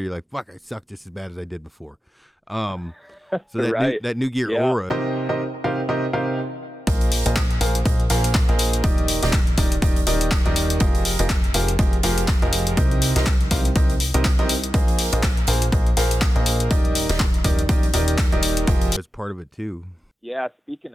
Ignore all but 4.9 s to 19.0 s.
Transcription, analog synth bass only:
6.87 7.23 A#1 loud
7.26 7.59 A#1 medium
7.61 7.83 A#1 loud
7.86 8.08 A#1 loud
8.10 8.46 A#1 medium
8.49 8.82 A#1 loud
9.23 9.56 D#1 loud
9.58 9.80 D#1 loud
9.82 10.05 D#1 loud
10.07 10.43 D#1 loud
10.46 10.78 D#1 medium
10.81 11.16 F1 loud
11.19 11.52 F1 loud
11.54 11.77 F1 loud
11.79 12.01 F1 loud
12.03 12.39 F1 medium
12.42 12.75 F1 loud
12.77 13.13 C2 loud
13.16 13.49 C2 medium
13.51 13.74 C2 loud
13.76 14.12 C2 loud
14.14 14.36 C2 loud
14.39 14.72 C2 medium
14.74 15.10 A#1 medium
15.13 15.46 A#1 medium
15.48 15.70 A#1 medium
15.72 15.95 A#1 loud
15.97 16.33 A#1 medium
16.36 16.69 A#1 medium
16.71 17.07 D#1 medium
17.09 17.42 D#1 loud
17.45 17.67 D#1 loud
17.69 17.92 D#1 loud
17.94 18.30 D#1 loud
18.32 18.65 D#1 medium
18.67 18.97 F1 loud

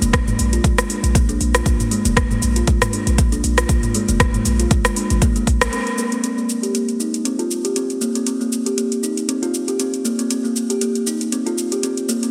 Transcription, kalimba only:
0.02 0.08 A#3 medium
0.27 0.38 G#3 medium
0.53 0.63 F4 medium
0.64 0.77 G#3 medium
0.90 1.03 D4 medium
1.15 1.28 A#3 medium
1.29 1.39 D4 loud
1.55 1.65 F4 medium
1.66 1.79 A#3 medium
1.91 2.04 G#3 loud
2.05 2.12 A#3 medium
2.17 2.29 A#3 medium
2.31 2.41 G#3 medium
2.56 2.66 F4 medium
2.68 2.81 G#3 medium
2.93 3.06 D4 medium
3.18 3.31 A#3 medium
3.32 3.43 D4 loud
3.58 3.68 F4 medium
3.69 3.83 A#3 medium
3.95 4.07 G#3 loud
4.09 4.15 A#3 medium
4.21 4.33 A#3 medium
4.34 4.45 G#3 medium
4.60 4.70 F4 medium
4.71 4.84 G#3 medium
4.96 5.09 D4 medium
5.22 5.35 A#3 loud
5.36 5.47 G#3 medium
5.61 5.72 A#4 medium
5.73 5.86 C4 medium
5.98 6.11 A#3 medium
6.12 6.18 C4 medium
6.23 6.36 C4 medium
6.37 6.48 A#3 medium
6.63 6.73 G4 medium
6.74 6.88 A#3 medium
7.00 7.13 D#4 medium
7.25 7.38 C4 medium
7.39 7.49 F4 medium
7.64 7.75 G4 medium
7.76 7.89 C4 medium
8.01 8.14 A#3 medium
8.15 8.22 C4 medium
8.27 8.39 C4 medium
8.41 8.51 A#3 medium
8.66 8.77 G4 medium
8.77 8.91 A#3 medium
9.03 9.16 D#4 medium
9.29 9.41 C4 medium
9.42 9.53 F4 medium
9.68 9.78 G4 medium
9.80 9.93 C4 medium
10.05 10.18 A#3 medium
10.19 10.25 C4 medium
10.30 10.43 C4 medium
10.44 10.55 A#3 medium
10.70 10.80 G4 medium
10.81 10.95 A#3 medium
11.07 11.20 D#4 medium
11.32 11.45 C4 medium
11.46 11.57 F4 medium
11.72 11.82 G4 medium
11.83 11.96 C4 medium
12.09 12.21 A#3 medium
12.23 12.29 C4 medium

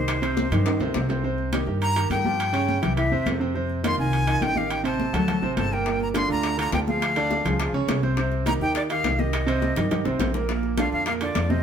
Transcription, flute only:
0.00 1.07 C5 medium
1.82 2.09 A#5 loud
2.11 2.93 G5 loud
2.97 3.38 E5 medium
3.86 3.98 C6 loud
3.99 4.44 G#5 loud
4.43 4.59 G5 loud
4.57 4.73 F5 medium
4.71 4.85 G5 loud
4.86 5.54 A5 medium
5.58 5.75 A5 medium
5.73 6.01 G5 medium
6.02 6.08 A#5 medium
6.17 6.29 C6 medium
6.31 6.57 A#5 loud
6.60 6.73 A#5 medium
6.74 6.80 G5 medium
6.88 7.71 F5 medium
8.47 8.53 A#5 loud
8.62 8.75 G5 loud
8.76 8.82 D5 loud
8.90 9.21 F5 loud
9.19 10.20 D#5 medium
10.78 10.92 F5 medium
10.92 11.06 F5 loud
11.07 11.13 F5 loud
11.22 11.52 D5 medium
11.50 11.62 D#5 medium

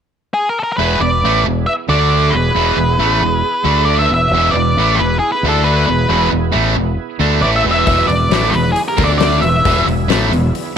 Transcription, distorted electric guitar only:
0.78 0.99 E2 medium
0.78 1.00 B2 medium
0.78 1.01 E3 medium
1.01 1.19 E2 medium
1.01 1.19 B2 medium
1.24 1.45 A2 medium
1.24 1.45 E3 loud
1.24 1.46 A3 medium
1.45 1.63 E2 medium
1.45 1.63 B2 medium
1.89 2.33 D3 medium
1.89 2.33 A3 medium
1.89 2.33 D4 loud
2.33 2.51 E2 medium
2.33 2.51 B2 medium
2.55 2.75 E2 medium
2.55 2.75 B2 medium
2.55 2.77 E3 loud
2.76 2.95 E2 medium
2.76 2.95 B2 medium
2.99 3.21 A2 medium
2.99 3.21 E3 medium
2.99 3.21 A3 medium
3.23 3.40 E2 medium
3.23 3.40 B2 medium
3.64 4.09 D3 medium
3.64 4.09 A3 medium
3.64 4.10 D4 medium
4.11 4.28 E2 medium
4.11 4.28 B2 medium
4.34 4.54 E2 medium
4.34 4.55 B2 medium
4.34 4.55 E3 medium
4.56 4.73 E2 medium
4.56 4.73 B2 medium
4.78 4.99 A2 medium
4.78 4.99 E3 medium
4.78 5.00 A3 medium
4.99 5.17 E2 medium
4.99 5.17 B2 medium
5.44 5.87 D3 medium
5.44 5.88 A3 medium
5.44 5.88 D4 loud
5.88 6.05 E2 medium
5.88 6.06 B2 medium
6.09 6.29 E2 medium
6.09 6.30 B2 medium
6.09 6.31 E3 loud
6.30 6.49 E2 medium
6.30 6.49 B2 medium
6.52 6.74 A2 medium
6.52 6.75 E3 medium
6.52 6.75 A3 medium
6.76 6.94 E2 medium
6.76 6.94 B2 medium
7.20 7.42 D3 medium
7.20 7.42 A3 medium
7.20 7.42 D4 loud
7.42 7.64 A2 medium
7.42 7.64 E3 medium
7.42 7.65 A3 medium
7.65 7.86 E2 medium
7.65 7.87 B2 medium
7.65 7.87 E3 medium
7.87 8.07 E2 medium
7.87 8.08 B2 medium
7.87 8.09 E3 medium
8.08 8.27 E2 medium
8.08 8.27 B2 medium
8.32 8.53 A2 medium
8.32 8.54 E3 loud
8.32 8.54 A3 loud
8.53 8.71 E2 medium
8.53 8.71 B2 medium
8.97 9.41 D3 medium
8.97 9.41 A3 loud
8.97 9.42 D4 medium
9.44 9.61 E2 medium
9.44 9.61 B2 medium
9.66 9.85 E2 medium
9.66 9.86 B2 medium
9.66 9.87 E3 loud
9.86 10.04 E2 medium
9.86 10.05 B2 medium
10.08 10.30 A2 medium
10.08 10.31 E3 medium
10.08 10.31 A3 loud
10.32 10.49 E2 medium
10.32 10.50 B2 medium

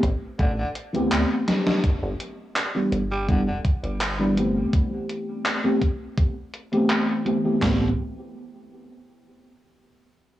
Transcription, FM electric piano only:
0.93 1.81 E3 loud
0.93 1.81 A3 medium
0.93 1.82 B3 medium
0.93 1.82 C4 medium
0.93 1.83 G4 loud
2.74 3.01 E3 medium
2.74 3.01 G3 medium
2.74 3.01 B3 medium
2.74 3.01 D4 medium
2.74 3.01 G4 medium
3.28 3.45 E3 medium
3.28 3.46 G3 medium
3.28 3.46 B3 medium
3.28 3.46 D4 medium
3.28 3.46 G4 medium
4.19 4.34 E3 medium
4.19 4.34 G3 medium
4.19 4.34 B3 medium
4.19 4.34 D4 medium
4.19 4.35 B4 loud
4.36 5.59 E3 medium
4.36 5.59 A3 medium
4.36 5.60 B3 medium
4.36 5.60 C4 medium
4.36 5.61 G4 medium
5.64 5.80 E3 medium
5.64 5.80 A3 medium
5.64 5.80 B3 medium
5.64 5.80 C4 medium
5.64 5.80 G4 medium
6.72 7.22 E3 medium
6.72 7.22 A3 medium
6.72 7.22 B3 medium
6.72 7.22 C4 medium
6.72 7.22 G4 loud
7.25 7.40 E3 loud
7.25 7.40 A3 medium
7.25 7.40 B3 medium
7.25 7.41 C4 medium
7.25 7.41 G4 loud
7.44 7.59 E3 medium
7.44 7.60 A3 medium
7.44 7.61 B3 medium
7.44 7.62 C4 medium
7.44 7.63 G4 medium
7.60 7.88 E3 medium
7.60 7.89 A3 medium
7.60 7.89 B3 medium
7.60 7.90 C4 medium
7.64 7.91 G4 medium

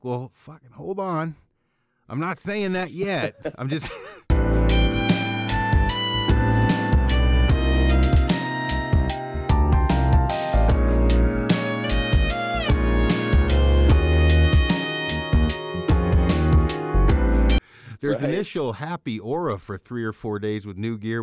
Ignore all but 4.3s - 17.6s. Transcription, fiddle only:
4.70 4.91 G5 loud
4.93 5.46 G5 loud
5.50 5.91 A5 loud
5.90 6.31 B5 loud
6.30 7.09 A5 loud
7.10 7.51 D5 medium
7.49 7.91 D#5 loud
7.90 8.29 F5 medium
8.29 9.05 A#5 medium
11.50 11.85 C#5 loud
11.84 11.91 D5 medium
11.90 12.32 D#5 loud
12.30 12.71 F5 loud
12.70 13.49 C#5 loud
13.50 13.91 C5 medium
13.90 16.30 D#5 loud
17.50 17.58 G5 loud

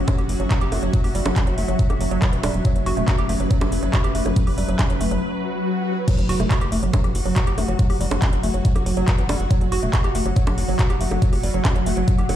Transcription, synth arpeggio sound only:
0.08 0.14 F#3 loud
0.18 0.22 G4 medium
0.40 0.47 F#3 medium
0.51 0.55 F#4 medium
0.61 0.71 G4 loud
0.72 0.76 A3 medium
0.83 0.87 F#3 medium
0.93 1.00 F#3 medium
1.04 1.08 G4 medium
1.15 1.25 G3 medium
1.26 1.32 F#3 medium
1.36 1.43 C#4 medium
1.47 1.57 F#3 medium
1.58 1.62 A3 medium
1.68 1.72 F#3 medium
1.79 1.86 F#3 medium
1.90 1.94 G4 medium
2.01 2.07 F#3 medium
2.11 2.15 F#3 loud
2.22 2.32 E3 medium
2.33 2.39 E3 medium
2.43 2.47 G3 loud
2.65 2.72 F#3 loud
2.76 2.86 F#3 medium
2.86 2.93 F#4 loud
2.97 3.07 A3 medium
3.08 3.12 F#4 loud
3.18 3.28 G4 loud
3.29 3.33 A3 medium
3.40 3.44 F#3 medium
3.51 3.57 F#3 loud
3.61 3.65 G4 medium
3.83 3.89 F#3 medium
3.93 3.97 F#4 loud
4.04 4.14 G4 loud
4.15 4.19 A3 medium
4.26 4.30 F#3 medium
4.36 4.43 F#3 medium
4.47 4.51 G4 medium
4.58 4.68 G3 medium
4.68 4.75 F#3 medium
4.79 4.86 C#4 medium
4.90 5.00 F#3 medium
5.01 5.05 A3 medium
5.11 5.15 F#3 medium
6.08 6.14 F#3 loud
6.18 6.28 F#3 medium
6.29 6.36 F#4 loud
6.40 6.50 A3 medium
6.51 6.55 F#4 loud
6.61 6.71 G4 loud
6.72 6.76 A3 medium
6.83 6.87 F#3 medium
6.93 7.00 F#3 loud
7.04 7.08 G4 medium
7.26 7.32 F#3 medium
7.36 7.40 F#4 loud
7.47 7.57 G4 loud
7.58 7.62 A3 medium
7.68 7.72 F#3 medium
7.79 7.86 F#3 medium
7.90 7.94 G4 medium
8.01 8.11 G3 medium
8.11 8.18 F#3 medium
8.22 8.29 C#4 medium
8.33 8.43 F#3 medium
8.43 8.47 A3 medium
8.54 8.58 F#3 medium
8.65 8.72 F#3 medium
8.76 8.80 G4 medium
8.86 8.93 F#3 medium
8.97 9.01 F#3 loud
9.08 9.17 E3 medium
9.18 9.25 E3 medium
9.29 9.33 G3 loud
9.51 9.57 F#3 loud
9.61 9.71 F#3 medium
9.72 9.79 F#4 loud
9.83 9.93 A3 medium
9.93 9.97 F#4 loud
10.04 10.14 G4 loud
10.15 10.19 A3 medium
10.26 10.30 F#3 medium
10.36 10.43 F#3 loud
10.47 10.51 G4 medium
10.68 10.75 F#3 medium
10.79 10.83 F#4 loud
10.90 11.00 G4 loud
11.01 11.05 A3 medium
11.11 11.15 F#3 medium
11.22 11.29 F#3 medium
11.33 11.37 G4 medium
11.43 11.53 G3 medium
11.54 11.61 F#3 medium
11.65 11.72 C#4 medium
11.76 11.86 F#3 medium
11.86 11.90 A3 medium
11.97 12.01 F#3 medium
12.08 12.14 F#3 medium
12.18 12.22 G4 medium
12.29 12.35 F#3 medium

